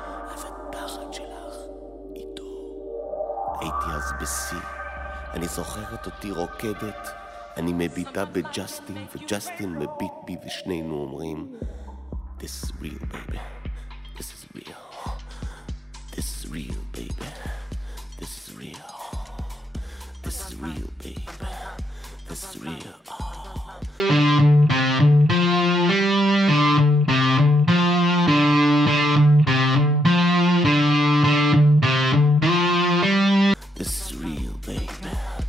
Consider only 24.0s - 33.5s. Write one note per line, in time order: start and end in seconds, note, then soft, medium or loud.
24.10 24.38 D3 loud
24.39 24.64 D3 medium
24.70 24.99 C3 loud
25.00 25.24 D3 medium
25.30 25.88 F3 loud
25.89 26.48 G3 medium
26.49 26.77 D3 loud
26.78 27.02 D3 medium
27.08 27.37 C3 loud
27.38 27.62 D3 medium
27.68 28.26 F3 loud
28.28 28.86 D3 loud
28.87 29.15 D3 loud
29.17 29.40 D3 medium
29.47 29.75 C3 loud
29.76 29.99 D3 medium
30.05 30.64 F3 loud
30.65 31.23 D3 loud
31.24 31.52 D3 loud
31.54 31.77 D3 medium
31.83 32.12 C3 loud
32.13 32.37 D3 medium
32.42 33.01 F3 loud
33.02 33.54 G3 loud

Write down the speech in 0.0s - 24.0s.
אז התחת שלך איתו. הייתי אז בשיא. אני זוכרת אותי רוקדת, אני מביטה בג'סטין, וג'סטין מביט בי, ושנינו אומרים, This is real, baby. This is real. This is real, baby. This is real. This is real, baby. This is real. Oh,